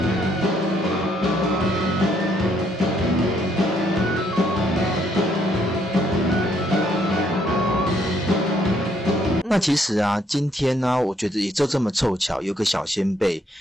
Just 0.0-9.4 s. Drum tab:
CC |--------|x-------|--------|x-------|
RD |xxxx----|xxxxxxxx|xxxxxxxx|-xxxxxxx|
SD |--o-o-oo|--o---o-|--o---o-|--o---o-|
T1 |--------|--------|--------|--------|
T2 |--------|--------|--------|--------|
FT |--------|--------|--------|--------|
BD |o-------|o---o--o|o---o--o|o---o--o|

CC |--------|x-------|
RD |xxxx----|-xxxxxxx|
SD |--o-o---|--o---o-|
T1 |-----o--|--------|
T2 |------o-|--------|
FT |-------o|--------|
BD |o-------|o---o--o|